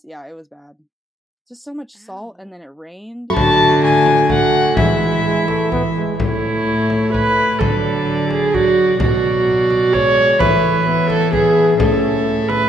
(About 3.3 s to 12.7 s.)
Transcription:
3.35 D3 A3 F#4 A5, frame drum
3.83 G#5
4.06 frame drum
4.29 A3 F#4 F#5, frame drum
4.77 E3 G#3 E4 E5, frame drum
5.24 G#3
5.47 A3, frame drum
5.72 B3, frame drum
5.96 G#3
6.18 A2 A3 E4 C#5, frame drum
6.90 frame drum
7.13 B4, frame drum
7.59 D3 F#3 A4 D5, frame drum
8.30 G#4, frame drum
8.53 F#3 F#4 D5, frame drum
9.00 B2 F#3 F#4 D5, frame drum
9.70 frame drum
9.92 G#3 C#5, frame drum
10.39 E3 A3 B4 E5, frame drum
10.85 B3 E5
11.10 A4, frame drum
11.31 B3 G#4 E5, frame drum
11.77 A2 C#4 A4 E5, frame drum
12.49 B4, frame drum

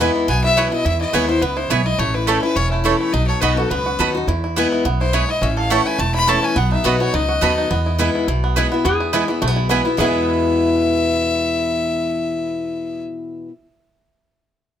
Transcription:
Already playing: E2 E4
0.00 E3 G#3 B3 E4 B4 G#5
0.16 E4
0.28 B1 B2 B3 G#5
0.44 E4 E5
0.57 E3 G#3 B3 E4 B4 C#5 G#5
0.72 B3 E4 D#5
0.85 E2 E4 E5
1.01 E4 D#5
1.13 D#2 E3 G#3 B3 E4 B4 C#5 G#5
1.29 B3 E4 C5
1.41 C#2 F#2 B3 B4
1.57 E4 C5
1.70 B1 G#2 B3 E4 B4 C#5 G#5
1.86 E4 D#5
1.99 A1 A2 A3 C#5
2.14 E4 B4
2.27 E3 A3 C#4 E4 A4 C#5 A5
2.42 C#4 E4 B4
2.56 E1 E2 C#4 C#5
2.71 A3 E4
2.84 E3 A3 C#4 E4 A4 C#5 A5
3.00 A3 C#5
3.13 B1 B2 D#4 D#5
3.28 A4 C#5
3.41 B1 F#3 B3 D#4 F#4 B4 D#5 B5
3.57 D#4 F#4 A4
3.70 C#2 F#2 B3 B4
3.86 F#4
3.99 D#2 F#3 B3 D#4 F#4 A4 D#5 B5
4.14 D#4 F#4
4.27 E2 E4
4.44 E4
4.56 E3 G#3 B3 E4 B4 G#5
4.72 E4
4.85 B1 F#2 B3
5.01 E4 C5
5.13 G#2 B3 E4 B4 C#5 G#5
5.29 E4 D#5
5.41 A1 A2 C#4 E5
5.57 A4 F5
5.70 E3 A3 C#4 E4 C#5 F#5 A5
5.86 E4 G#5
5.99 E1 E2 A3 A5
6.14 E4 B5
6.27 E3 A3 C#4 E4 A4 C#5 A5
6.43 C#4 G#5
6.56 B1 B2 B3 F#5
6.72 D#4 E5
6.84 B1 F#3 B3 D#4 F#4 D#5 B5
7.00 B3 D#4 F#4 C#5
7.14 C#2 F#2 D#4 D#5
7.29 F#4
7.41 D#2 F#3 B3 D#4 F#4 A4 D#5 B5
7.58 D#4
7.71 E2 B3
7.86 E4
7.98 E3 G#3 B3 E4 B4 G#5
8.15 E4
8.28 B1 B2 E4
8.44 B3
8.56 E3 G#3 B3 E4 B4 G#5
8.72 B3 E4
8.85 E2 B3 G#4
9.00 E4
9.13 E3 G#3 B3 E4 B4 G#5
9.28 E3 B3 E4
9.42 B1 B2 A3
9.47 B3
9.56 E4
9.69 E3 G#3 B3 E4 B4 G#5
9.85 B3 E4
9.97 E2 B2 E3 G#3 B3 E4 G#4 B4 E5 G#5
10.02 E4 G#4

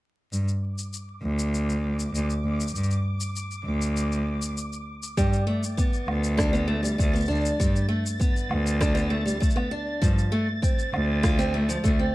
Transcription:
0.32 G2 D6, shaker
0.48 shaker
0.78 shaker
0.93 shaker
1.23 D2
1.39 shaker
1.54 shaker
1.70 shaker
2.00 shaker
2.14 D2, shaker
2.30 shaker
2.45 D2
2.60 shaker
2.68 shaker
2.75 G2, shaker
2.83 shaker
2.91 shaker
3.21 shaker
3.36 shaker
3.51 shaker
3.65 D2
3.82 shaker
3.97 shaker
4.12 shaker
4.42 shaker
4.57 shaker
4.73 shaker
5.03 shaker
5.17 G2 G3 A6, kick, shaker
5.33 shaker
5.47 A3
5.63 shaker
5.77 B3, kick, shaker
5.93 shaker
6.08 D2, low woodblock
6.24 shaker
6.37 D4, kick, cross-stick, shaker
6.53 B3, shaker
6.68 A3
6.83 G3, shaker
6.98 D2 A3, kick, shaker
7.13 B3, shaker
7.21 shaker
7.25 D4, shaker
7.30 D2, shaker
7.35 shaker
7.41 shaker
7.45 shaker
7.60 G2 G3, kick, shaker
7.76 shaker
7.88 A3
8.06 shaker
8.19 B3, kick, shaker
8.36 shaker
8.51 D2, low woodblock
8.67 shaker
8.81 D4, kick, cross-stick, shaker
8.95 B3, shaker
9.10 A3
9.26 G3, shaker
9.40 A3, kick, shaker
9.50 shaker
9.56 B3, low woodblock
9.71 D4
10.02 G2 F3, kick, shaker
10.18 shaker
10.32 A3
10.62 C4, kick, shaker
10.79 shaker
10.93 D2, low woodblock
11.23 F4, kick, cross-stick, shaker
11.39 C4, shaker
11.54 A3
11.69 F3, shaker
11.84 D2 A3, kick, shaker
11.99 C4

